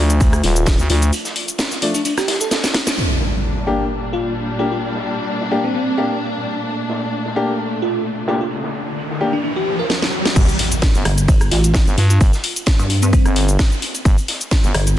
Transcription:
Already playing: D2 F3 A3 D4
0.10 closed hi-hat, shaker
0.21 kick, closed hi-hat, shaker
0.33 cross-stick, closed hi-hat, shaker
0.44 D#1 F4, snare, closed hi-hat, open hi-hat
0.56 closed hi-hat, shaker
0.66 kick, snare, closed hi-hat, shaker
0.79 D2, closed hi-hat, shaker
0.90 D2 F3 A3 D4 F4, closed hi-hat, open hi-hat
1.02 closed hi-hat, shaker
1.13 closed hi-hat, shaker
1.25 snare, closed hi-hat, shaker
1.36 open hi-hat
1.48 closed hi-hat, shaker
1.58 snare, closed hi-hat, shaker
1.71 snare, closed hi-hat, shaker
1.82 F3 A3 D4, closed hi-hat, open hi-hat
1.95 D4, open hi-hat, shaker
2.05 D4, closed hi-hat, shaker
2.17 G4, cross-stick, snare, shaker
2.28 snare, closed hi-hat, open hi-hat
2.41 A4, snare, closed hi-hat, shaker
2.51 A4, snare, closed hi-hat, shaker
2.63 snare, closed hi-hat, shaker
2.74 snare, closed hi-hat, open hi-hat
2.87 snare, closed hi-hat, shaker
2.97 A#2 G3 D4, closed hi-hat, impact
3.20 snare, closed hi-hat
3.44 closed hi-hat
3.57 snare
3.67 A#3 D4 G4
3.90 closed hi-hat
4.03 closed hi-hat
4.12 F4, snare
4.35 closed hi-hat
4.49 closed hi-hat
4.59 A#3 D4 F4 G4
4.72 F4
4.82 closed hi-hat
4.94 snare
5.05 closed hi-hat
5.18 closed hi-hat
5.28 closed hi-hat
5.41 snare
5.51 A#3 D4 G4, closed hi-hat
5.64 C4
5.74 C4, closed hi-hat
5.98 A#3 D4 G4, snare
6.21 open hi-hat
6.44 closed hi-hat
6.56 closed hi-hat
6.67 A3, closed hi-hat, riser
6.79 closed hi-hat
6.90 snare, closed hi-hat
7.13 closed hi-hat
7.26 snare
7.36 A#3 D4 G4, closed hi-hat
7.59 closed hi-hat
7.72 closed hi-hat
7.82 F4, snare, closed hi-hat
8.06 closed hi-hat
8.18 closed hi-hat
8.28 A#3 D4 F4 G4, snare, closed hi-hat
8.41 F4
8.51 closed hi-hat
8.64 snare
8.75 closed hi-hat
8.87 closed hi-hat
8.98 closed hi-hat
9.10 snare
9.21 A#3 D4 G4, closed hi-hat
9.33 D4
9.44 D4
9.56 G4
9.79 A#4
9.90 A#4, snare
10.02 snare
10.25 snare
10.36 G1, kick, closed hi-hat, crash, impact, shaker
10.49 closed hi-hat, shaker
10.59 snare, closed hi-hat, open hi-hat
10.72 closed hi-hat, shaker
10.82 kick, snare, closed hi-hat, shaker
10.94 G1, snare, closed hi-hat, shaker
11.05 G1, cross-stick, closed hi-hat, open hi-hat
11.18 closed hi-hat, shaker
11.28 kick, closed hi-hat, shaker
11.40 cross-stick, closed hi-hat, shaker
11.51 A1 F4, snare, closed hi-hat, open hi-hat
11.64 closed hi-hat, shaker
11.74 kick, snare, closed hi-hat, shaker
11.87 G1, closed hi-hat, shaker
11.98 G2 F4, closed hi-hat, open hi-hat
12.10 F4, closed hi-hat, shaker
12.21 G1, kick, closed hi-hat, shaker
12.33 snare, closed hi-hat, shaker
12.44 closed hi-hat, open hi-hat
12.56 closed hi-hat, shaker
12.66 kick, snare, closed hi-hat, shaker
12.79 G2, snare, closed hi-hat, shaker
12.90 closed hi-hat, open hi-hat
13.02 C4, closed hi-hat, shaker
13.13 C4, kick, closed hi-hat, shaker
13.25 G1, cross-stick, closed hi-hat, shaker
13.36 snare, closed hi-hat, open hi-hat
13.49 closed hi-hat, shaker
13.59 kick, snare, closed hi-hat, open hi-hat, shaker
13.72 shaker
13.82 closed hi-hat, open hi-hat
13.95 closed hi-hat, shaker
14.05 G1, kick, closed hi-hat, shaker
14.18 closed hi-hat, shaker
14.28 snare, closed hi-hat, open hi-hat
14.41 closed hi-hat, shaker
14.51 kick, snare, closed hi-hat, shaker
14.64 G1, snare, closed hi-hat, shaker
14.74 G1, cross-stick, closed hi-hat, open hi-hat
14.87 closed hi-hat, shaker

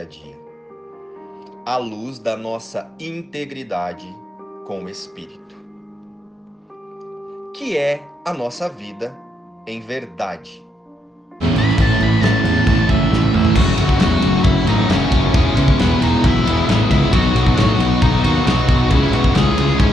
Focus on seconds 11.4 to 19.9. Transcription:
Already playing: A2 E3 A3 C#4 E4
11.55 A1 A2 E3 A3 C#4 E4 B5, crash
11.69 snare
11.78 A1 A2 E3 A3 C#4 E4 A5, kick, crash
11.99 A1 A2 E3 A3 C#4 E4 B5, crash
12.21 A1 A2 E3 A3 C#4 E4 A5, snare, crash
12.43 E2 A2 E3 A3 C#4 E4, crash
12.65 A1 A2 E3 A3 C#4 E4, kick, crash
12.87 F#1 A2 E3 A3 C#4 E4 E5, kick, crash
13.09 A1 A2 E3 A3 C#4 E4, snare
13.23 high tom
13.32 A1 A2 E3 A3 C#4 E4 E5, mid tom
13.45 floor tom
13.54 F#1 F#2 C#3 F#3 A3 C#4 F#4 F#5, kick, crash
13.77 F#1 F#3 A3 C#4 F#4, ride
13.89 kick
13.99 E2 F#3 A3 C#4 F#4 F#5, snare, ride
14.20 F#1 F#3 A3 C#4 F#4, ride
14.44 F#1 F#3 A3 C#4 E4 F#4 E5, kick, ride
14.66 A1 C#3 F#3 A3 C#4 D#4 F#4 D#5, ride
14.70 F#2
14.88 F#1 F#2 C#3 F#3 A3 C#4 F#4 C#5, snare, ride
14.92 F#3 A3 C#4
15.11 F#1 F#3 A3 C#4 F#4, kick, ride
15.33 E1 E3 G#3 B3 C#4 E4 C#5, kick, ride
15.55 C#2 E3 G#3 B3 E4, ride
15.68 kick
15.78 E1 E3 G#3 B3 E4 B4, snare, ride
15.99 E1 E3 G#3 B3 D#4 E4 D#5, ride
16.23 B1 E3 G#3 B3 E4 E5, kick, ride
16.44 E1 E3 G#3 B3 E4, ride
16.48 E3
16.67 A1 E3 G#3 B3 E4, snare, ride
16.90 C#2 E3 G#3 B3 E4 E5, kick, ride
17.12 B1 B2 F#3 B3 D#4 F#4 F#5, kick, ride
17.36 B1 B2 F#3 B3 D#4, ride
17.47 kick
17.57 A2 B2 F#3 B3 D#4 F#4 F#5, snare, ride
17.79 B1 B2 F#3 B3 D#4, ride
18.01 B1 B2 F#3 B3 D#4 D#5, kick, ride
18.23 D#2 B2 F#3 B3 D#4 F#4 F#5, ride
18.27 B2
18.45 B1 B2 F#3 B3 D#4 F#4 F#5, snare, ride
18.68 B1 B2 F#3 B3 D#4, kick, ride
18.90 C#2 C#3 E3 G#3 C#4 E4 E5, kick, ride
19.13 B2 C#3 E3 G#3 C#4 F#4 F#5, ride
19.24 kick
19.35 C#2 C#3 E3 G#3 C#4 G#4 G#5, snare, ride
19.58 C#2 C#3 E3 G#3 C#4, ride
19.79 G#2 C#3 E3 G#3 C#4 C#5, kick, ride

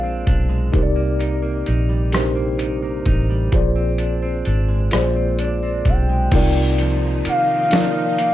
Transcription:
Already playing: A#1 A#2 G#3 D4 F4 G#4 C5 D5 F5
0.03 C4
0.27 B1 D4, kick, closed hi-hat
0.49 G#3
0.72 C2 C3 D#4 G4 A#4, kick, closed hi-hat
0.76 C5
0.83 D5
0.95 A#3
1.19 D#4, closed hi-hat
1.42 A#3
1.66 A#1 D#4, closed hi-hat
1.89 G3
2.12 C3 D4 G4 A#4 C5, cross-stick, closed hi-hat
2.19 D#4
2.35 A#3
2.59 D#4, closed hi-hat
2.82 A#3
3.06 A1 D#4, kick, closed hi-hat
3.30 G3
3.52 A#1 A#2 F4 G#4 C5 D5, kick, closed hi-hat
3.76 C4
3.98 D4, closed hi-hat
4.22 C4
4.45 G#1 D4, closed hi-hat
4.69 G#3
4.91 A#1 A#2 F4 G#4 C5 D5, cross-stick, closed hi-hat
5.16 C4
5.39 D4 D5, closed hi-hat
5.63 C4
5.85 B1 D4 G5, kick, closed hi-hat
6.09 G#3
6.31 C2 C3 D#3 F3 A#3 D#4 F4 A#4, kick, closed hi-hat, crash
6.36 D5
6.78 F3, closed hi-hat
7.25 A#3 F5, muted fingered electric bass stroke, closed hi-hat
7.70 F3 D#4 F4 A#4, snare, closed hi-hat
7.74 D5
8.18 A#3, closed hi-hat

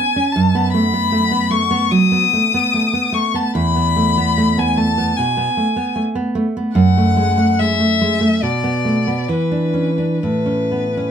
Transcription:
Already playing: B3 G#5
0.16 C#4
0.32 F#2 A5
0.55 B3
0.72 A3 B5
0.94 B3
1.12 A3
1.31 B3
1.51 A3 C#6
1.71 B3
1.91 F#3 D#6
2.12 B3
2.33 A3
2.54 B3
2.74 A3
2.93 B3
3.12 A3 C#6
3.34 B3 A5
3.55 E2 B5
3.76 B3
3.97 A3
4.18 B3
4.38 A3
4.58 B3 G#5
4.77 A3 A5
4.98 B3
5.17 B2 G#5
5.37 B3
5.57 A3
5.76 B3
5.96 A3
6.15 B3
6.35 A3
6.57 B3
6.75 F#2 F#5
6.97 A3
7.17 G#3
7.38 A3
7.59 G#3 E5
7.80 A3
8.01 G#3
8.21 A3
8.43 B2 D5
8.64 B3
8.85 A3
9.07 B3
9.28 E3 B4
9.52 D4
9.74 C#4
9.98 D4
10.21 A2 B4
10.46 C#4
10.71 B3
10.97 C#4

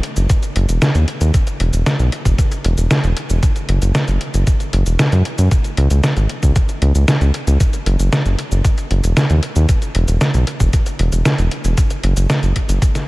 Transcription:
0.03 closed hi-hat
0.16 F#1, closed hi-hat, cabasa
0.29 kick, closed hi-hat, cabasa
0.43 closed hi-hat, cabasa
0.56 F#1, closed hi-hat
0.69 E1, closed hi-hat, cabasa
0.82 snare, closed hi-hat, cabasa
0.95 D#2, closed hi-hat, cabasa
1.08 closed hi-hat
1.21 D#2, closed hi-hat, cabasa
1.34 kick, closed hi-hat, cabasa
1.47 closed hi-hat, cabasa
1.60 E1, closed hi-hat
1.73 E1, closed hi-hat, cabasa
1.86 snare, closed hi-hat, cabasa
1.99 B1, closed hi-hat, cabasa
2.12 closed hi-hat
2.25 E1, kick, closed hi-hat, cabasa
2.38 kick, closed hi-hat, cabasa
2.52 closed hi-hat, cabasa
2.64 E1, closed hi-hat
2.78 E1, closed hi-hat, cabasa
2.91 snare, closed hi-hat, cabasa
3.04 E1, closed hi-hat, cabasa
3.17 closed hi-hat
3.30 E1, closed hi-hat, cabasa
3.43 kick, closed hi-hat, cabasa
3.56 closed hi-hat, cabasa
3.69 F#1, closed hi-hat
3.82 F#1, closed hi-hat, cabasa
3.95 snare, closed hi-hat, cabasa
4.08 F#1, closed hi-hat, cabasa
4.21 closed hi-hat
4.34 F#1, closed hi-hat, cabasa
4.47 kick, closed hi-hat, cabasa
4.60 closed hi-hat, cabasa
4.73 F#1, closed hi-hat
4.86 E1, closed hi-hat, cabasa
4.99 snare, closed hi-hat, cabasa
5.12 F#2, closed hi-hat, cabasa
5.25 closed hi-hat
5.38 F#2, closed hi-hat, cabasa
5.51 kick, closed hi-hat, cabasa
5.64 closed hi-hat, cabasa
5.77 C#2, closed hi-hat
5.90 C#2, closed hi-hat, cabasa
6.04 snare, closed hi-hat, cabasa
6.17 G#1, closed hi-hat, cabasa
6.29 closed hi-hat
6.43 C#2, kick, closed hi-hat, cabasa
6.56 kick, closed hi-hat, cabasa
6.69 closed hi-hat, cabasa
6.82 C#2, closed hi-hat
6.95 C#2, closed hi-hat, cabasa
7.08 snare, closed hi-hat, cabasa
7.21 C#2, closed hi-hat, cabasa
7.34 closed hi-hat
7.47 C#2, closed hi-hat, cabasa
7.60 kick, closed hi-hat, cabasa
7.73 closed hi-hat, cabasa
7.86 F#1, closed hi-hat
7.99 F#1, closed hi-hat, cabasa
8.13 snare, closed hi-hat, cabasa
8.25 F#1, closed hi-hat, cabasa
8.39 closed hi-hat
8.52 F#1, closed hi-hat, cabasa
8.65 kick, closed hi-hat, cabasa
8.78 closed hi-hat, cabasa
8.91 F#1, closed hi-hat
9.04 E1, closed hi-hat, cabasa
9.17 snare, closed hi-hat, cabasa
9.30 D#2, closed hi-hat, cabasa
9.43 closed hi-hat
9.56 D#2, closed hi-hat, cabasa
9.69 kick, closed hi-hat, cabasa
9.82 closed hi-hat, cabasa
9.95 E1, closed hi-hat
10.08 E1, closed hi-hat, cabasa
10.21 snare, closed hi-hat, cabasa
10.34 B1, closed hi-hat, cabasa
10.47 closed hi-hat
10.60 E1, kick, closed hi-hat, cabasa
10.73 kick, closed hi-hat, cabasa
10.86 closed hi-hat, cabasa
10.99 E1, closed hi-hat
11.12 E1, closed hi-hat, cabasa
11.25 snare, closed hi-hat, cabasa
11.38 E1, closed hi-hat, cabasa
11.51 closed hi-hat
11.64 E1, closed hi-hat, cabasa
11.77 kick, closed hi-hat, cabasa
11.90 closed hi-hat, cabasa
12.04 F#1, closed hi-hat
12.17 F#1, closed hi-hat, cabasa
12.30 snare, closed hi-hat, cabasa
12.43 F#1, closed hi-hat, cabasa
12.56 kick, closed hi-hat
12.69 F#1, closed hi-hat, cabasa
12.82 kick, closed hi-hat, cabasa
12.95 snare, closed hi-hat, cabasa

